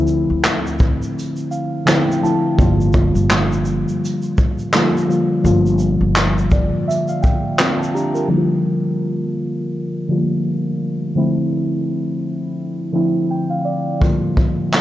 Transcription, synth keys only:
0.00 1.06 D3 medium
0.00 1.06 F3 medium
0.00 1.07 A3 medium
0.00 1.07 C4 medium
0.00 1.11 E4 medium
1.51 1.85 F5 medium
1.85 2.20 D3 medium
1.85 2.20 F3 medium
1.85 2.20 A3 medium
1.85 2.21 C4 medium
1.85 2.21 E4 medium
1.85 2.20 G5 medium
2.21 2.56 D3 medium
2.21 2.56 F3 medium
2.21 2.56 A3 medium
2.21 2.57 C4 medium
2.21 2.57 E4 medium
2.21 2.56 A5 medium
2.58 3.92 D3 medium
2.58 3.92 F3 medium
2.58 3.92 G3 medium
2.58 3.93 A#3 medium
2.58 3.93 F4 loud
4.72 5.06 D3 medium
4.72 5.06 F3 medium
4.72 5.07 G3 medium
4.72 5.07 A#3 medium
4.72 5.08 F4 medium
5.07 5.41 D3 medium
5.07 5.42 F3 medium
5.07 5.42 G3 medium
5.07 5.42 A#3 medium
5.07 5.43 F4 medium
5.42 6.77 D3 medium
5.42 6.77 F3 medium
5.42 6.78 G3 medium
5.42 6.78 A#3 medium
5.42 6.79 F4 medium
6.52 6.85 D5 medium
6.88 7.07 E5 medium
7.09 7.22 F5 medium
7.22 7.56 G5 medium
7.58 7.93 C4 medium
7.58 7.92 F4 medium
7.58 7.77 G5 medium
7.79 7.93 A5 medium
7.94 8.14 D4 medium
7.94 8.14 G4 medium
7.94 8.28 A#5 medium
8.14 8.36 F4 soft
8.14 8.49 A#4 medium
8.28 9.62 D3 medium
8.28 9.63 F3 medium
8.28 9.63 G3 medium
8.28 9.64 A#3 medium
8.28 8.38 E4 medium
8.37 9.67 F4 medium
10.08 11.09 D3 medium
10.08 11.09 F3 medium
10.08 11.09 G3 medium
10.08 10.17 A3 soft
10.08 11.10 F4 medium
10.17 11.13 A#3 medium
11.15 12.49 D3 medium
11.15 12.49 F3 medium
11.15 12.50 A3 medium
11.15 12.50 C4 medium
11.15 12.50 E4 medium
12.92 13.94 D3 medium
12.92 13.94 F3 medium
12.92 13.94 A3 medium
12.92 13.95 C4 medium
12.92 13.95 E4 medium
13.31 13.49 G5 medium
13.50 13.65 F5 medium
13.65 13.99 D5 medium
14.00 14.80 D3 medium
14.00 14.80 F3 medium
14.00 14.80 G3 medium
14.00 14.09 A3 medium
14.00 14.80 F4 medium
14.09 14.80 A#3 medium

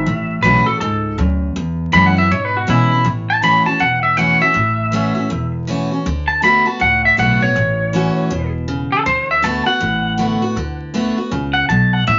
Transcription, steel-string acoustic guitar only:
0.06 0.78 A2 medium
0.42 0.65 E3 medium
0.42 0.66 A3 loud
0.42 0.66 C#4 loud
0.42 0.65 F#4 loud
0.66 0.81 C#4 soft
0.66 0.80 F#4 medium
0.81 1.17 G#2 medium
1.19 1.55 F#2 loud
1.56 2.28 E2 medium
1.92 2.15 E3 medium
1.92 2.16 G#3 loud
1.92 2.16 C#4 loud
1.92 2.16 E4 medium
2.17 2.31 C#4 medium
2.17 2.30 E4 medium
2.32 3.04 B2 medium
2.67 2.90 E3 medium
2.67 2.91 G#3 medium
2.67 2.91 C#4 medium
2.67 2.90 E4 medium
2.91 3.06 C#4 medium
2.91 3.05 E4 medium
3.04 3.78 A2 medium
3.42 3.65 E3 medium
3.42 3.66 A3 medium
3.42 3.66 C#4 loud
3.42 3.64 F#4 loud
3.66 3.81 C#4 medium
3.66 3.80 F#4 medium
3.79 4.53 E2 medium
4.17 4.40 E3 medium
4.17 4.41 A3 medium
4.17 4.41 C#4 medium
4.17 4.40 F#4 loud
4.41 4.56 C#4 medium
4.41 4.55 F#4 medium
4.54 5.27 A2 medium
4.92 5.15 E3 medium
4.92 5.16 A3 loud
4.92 5.16 C#4 loud
4.92 5.13 F#4 loud
5.15 5.31 C#4 medium
5.15 5.30 F#4 medium
5.30 6.03 E2 medium
5.67 5.90 E3 medium
5.67 5.91 A3 medium
5.67 5.91 C#4 loud
5.67 5.90 F#4 loud
5.91 6.06 C#4 medium
5.91 6.05 F#4 medium
6.06 6.41 D3 medium
6.42 6.65 D3 medium
6.42 6.66 A3 medium
6.42 6.66 B3 medium
6.42 6.64 F#4 loud
6.66 6.81 B3 soft
6.66 6.80 F#4 medium
6.80 7.53 A2 medium
7.17 7.40 D3 medium
7.17 7.41 A3 medium
7.17 7.41 B3 loud
7.17 7.39 F#4 loud
7.41 7.56 B3 medium
7.41 7.55 F#4 medium
7.56 8.28 A2 medium
7.93 8.30 E3 medium
7.93 8.30 A3 medium
7.93 8.30 C#4 medium
7.93 8.31 F#4 loud
8.31 8.67 B2 medium
8.68 9.05 C#3 medium
9.06 9.41 D3 medium
9.42 9.66 D3 medium
9.42 9.66 A3 loud
9.42 9.67 B3 loud
9.42 9.65 F#4 loud
9.66 9.81 B3 medium
9.66 9.80 F#4 medium
9.80 10.53 A2 medium
10.18 10.41 D3 medium
10.18 10.41 A3 medium
10.18 10.42 B3 medium
10.18 10.41 F#4 loud
10.42 10.57 B3 medium
10.42 10.56 F#4 medium
10.57 10.93 D3 medium
10.94 11.16 D3 medium
10.94 11.17 A3 loud
10.94 11.17 B3 loud
10.94 11.17 F#4 medium
11.18 11.32 B3 soft
11.18 11.31 F#4 medium
11.31 11.68 C#3 medium
11.70 12.06 B2 medium
12.07 12.19 A2 medium

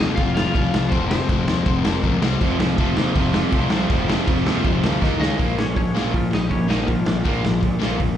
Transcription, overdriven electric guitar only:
0.00 0.16 F2 medium
0.00 0.16 C3 loud
0.00 0.17 F3 medium
0.17 0.35 F2 medium
0.17 0.35 C3 loud
0.17 0.36 F3 loud
0.36 0.53 F2 medium
0.36 0.54 C3 loud
0.36 0.54 F3 medium
0.55 0.71 F2 loud
0.55 0.72 C3 loud
0.55 0.72 F3 loud
0.72 0.90 F2 medium
0.72 0.90 C3 loud
0.72 0.91 F3 loud
0.91 1.08 F2 loud
0.91 1.09 C3 loud
0.91 1.09 F3 loud
1.09 1.27 F2 medium
1.09 1.28 C3 loud
1.09 1.29 F3 medium
1.29 1.46 F2 medium
1.29 1.48 C3 loud
1.29 1.48 F3 loud
1.48 1.64 F2 medium
1.48 1.65 C3 medium
1.48 1.65 F3 medium
1.65 1.83 F2 medium
1.65 1.84 C3 loud
1.65 1.84 F3 loud
1.84 2.01 F2 medium
1.84 2.02 C3 medium
1.84 2.02 F3 loud
2.02 2.20 F2 loud
2.02 2.20 C3 loud
2.02 2.21 F3 loud
2.22 2.39 C3 loud
2.22 2.40 G3 loud
2.22 5.01 C4 loud
2.40 2.59 F2 loud
2.40 2.59 C3 loud
2.40 2.59 F3 loud
2.59 2.76 F2 medium
2.59 2.77 C3 medium
2.59 2.77 F3 medium
2.77 2.95 F2 loud
2.77 2.96 C3 loud
2.77 2.97 F3 loud
2.96 3.13 F2 medium
2.96 3.13 C3 medium
2.96 3.14 F3 loud
3.14 3.31 F2 loud
3.14 3.31 C3 loud
3.14 3.32 F3 loud
3.32 3.49 F2 medium
3.32 3.50 C3 medium
3.32 3.50 F3 medium
3.50 3.69 F2 loud
3.50 3.70 C3 loud
3.50 3.70 F3 loud
3.70 3.88 F2 medium
3.70 3.88 C3 medium
3.70 3.89 F3 loud
3.89 4.06 F2 loud
3.89 4.07 C3 loud
3.89 4.07 F3 loud
4.07 4.25 F2 medium
4.07 4.26 C3 medium
4.07 4.26 F3 loud
4.26 4.45 F2 loud
4.26 4.44 C3 loud
4.26 4.45 F3 loud
4.46 4.62 F2 medium
4.46 4.63 C3 loud
4.46 4.63 F3 loud
4.63 4.82 F2 loud
4.63 4.82 C3 loud
4.63 4.82 F3 loud
4.83 5.00 F2 medium
4.83 5.00 C3 medium
4.83 5.01 F3 medium
5.00 5.18 D#3 loud
5.00 5.19 A#3 loud
5.00 5.19 D#4 loud
5.18 5.37 C#3 loud
5.18 5.37 G#3 loud
5.18 5.37 C#4 loud
5.37 5.56 A#2 medium
5.37 5.56 F3 medium
5.37 5.56 A#3 loud
5.57 5.74 A#2 medium
5.57 5.74 F3 medium
5.77 5.93 A#2 medium
5.77 5.93 F3 medium
5.95 6.12 A#2 medium
5.95 6.12 F3 medium
5.95 6.13 A#3 medium
6.13 6.30 A#2 medium
6.13 6.30 F3 medium
6.31 6.48 A#2 medium
6.31 6.48 F3 medium
6.49 6.67 A#2 medium
6.49 6.67 F3 medium
6.68 6.85 A#2 medium
6.68 6.86 F3 loud
6.68 6.87 A#3 loud
6.87 7.04 A#2 medium
6.87 7.04 F3 medium
7.06 7.23 A#2 medium
7.06 7.23 F3 medium
7.24 7.41 A#2 medium
7.24 7.41 F3 loud
7.24 7.43 A#3 loud
7.42 7.59 A#2 medium
7.42 7.60 F3 medium
7.61 7.78 A#2 medium
7.61 7.78 F3 medium
7.79 7.97 A#2 medium
7.79 7.97 F3 medium
7.79 7.98 A#3 medium
7.98 8.16 A#2 medium
7.98 8.16 F3 medium

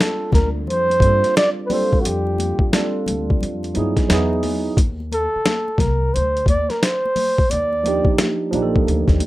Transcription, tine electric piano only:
0.00 0.28 G3 medium
0.00 0.29 C4 medium
0.00 0.30 D4 medium
0.00 0.30 F4 medium
0.00 0.31 A4 medium
1.01 1.28 G3 medium
1.01 1.29 C4 medium
1.01 1.29 D4 medium
1.01 1.30 F4 medium
1.06 1.31 A4 medium
1.69 1.96 G3 medium
1.69 1.97 C4 medium
1.69 1.97 D4 medium
1.69 1.98 F4 medium
1.74 1.99 A4 medium
2.72 2.99 G3 medium
2.72 2.99 C4 medium
2.72 3.00 D4 medium
2.72 3.01 F4 medium
2.76 3.01 A4 medium
3.74 4.07 F#3 medium
3.74 4.08 B3 medium
3.74 4.09 D#4 medium
3.74 4.10 E4 medium
3.78 4.12 G#4 medium
4.08 4.51 F#3 medium
4.08 4.52 B3 medium
4.08 4.52 D#4 medium
4.08 4.53 E4 medium
4.13 4.54 G#4 medium
7.83 8.50 F3 medium
7.83 8.51 A#3 medium
7.83 8.52 D4 medium
7.83 8.53 D#4 medium
7.88 8.54 G4 medium
8.51 9.27 F3 medium
8.51 9.27 A#3 medium
8.51 9.27 D4 medium
8.51 9.27 D#4 medium
8.55 8.62 G4 medium
8.62 9.27 A4 medium

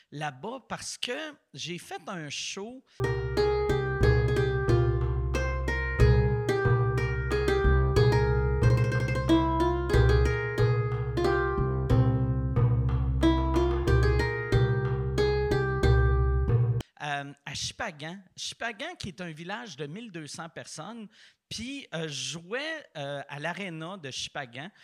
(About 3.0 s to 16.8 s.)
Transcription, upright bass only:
3.00 3.65 C2 medium
3.69 4.00 C2 medium
4.01 4.63 C2 medium
4.68 5.95 C2 medium
6.00 6.30 C2 medium
6.65 7.60 C2 medium
7.64 7.94 C2 medium
7.96 8.58 C2 medium
8.63 9.90 C2 medium
9.94 10.24 C2 medium
10.59 11.53 C2 medium
11.58 11.88 C2 medium
11.91 12.52 C2 medium
12.57 13.83 C2 medium
13.87 14.17 C2 medium
14.52 15.47 C2 medium
15.51 15.81 C2 medium
15.83 16.45 C2 medium
16.48 16.81 C2 medium

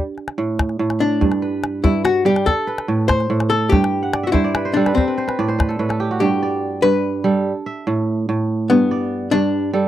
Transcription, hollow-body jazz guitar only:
0.00 0.14 D5 medium
1.00 1.86 D4 medium
1.84 2.04 E4 medium
2.05 2.26 F#4 medium
2.26 2.47 G4 medium
2.46 3.08 A4 medium
3.08 3.49 C5 loud
3.50 3.72 A4 medium
3.69 4.27 G4 medium
4.27 4.32 F#4 medium
4.32 4.76 E4 medium
4.74 4.94 D4 medium
4.95 5.95 C4 medium
6.20 6.85 G4 medium
6.82 7.21 B4 loud
8.70 9.28 B3 medium
9.31 9.70 D4 loud

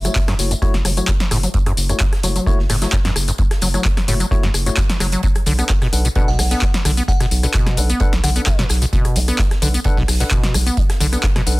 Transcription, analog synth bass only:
0.39 0.55 F#1 loud
0.74 0.81 F#1 loud
0.85 1.01 F#1 loud
1.31 1.47 F#1 medium
1.77 1.93 F#1 loud
2.23 2.39 F#1 loud
2.59 2.66 F#1 medium
2.70 2.85 F#1 loud
3.16 3.32 F#1 medium
3.62 3.78 F#1 loud
4.08 4.24 F#1 loud
4.43 4.51 F#1 medium
4.54 4.70 F#1 loud
5.00 5.16 F#1 medium
5.47 5.62 B1 loud
5.93 6.09 B1 loud
6.28 6.35 B1 medium
6.39 6.55 B1 loud
6.85 7.01 B1 loud
7.31 7.47 B1 loud
7.77 7.93 B1 loud
8.13 8.20 B1 loud
8.24 8.39 B1 loud
8.70 8.86 B1 medium
9.16 9.32 B1 loud
9.62 9.78 B1 loud
9.97 10.05 B1 loud
10.08 10.24 B1 loud
10.54 10.70 B1 medium
11.00 11.16 B1 loud
11.47 11.59 B1 medium

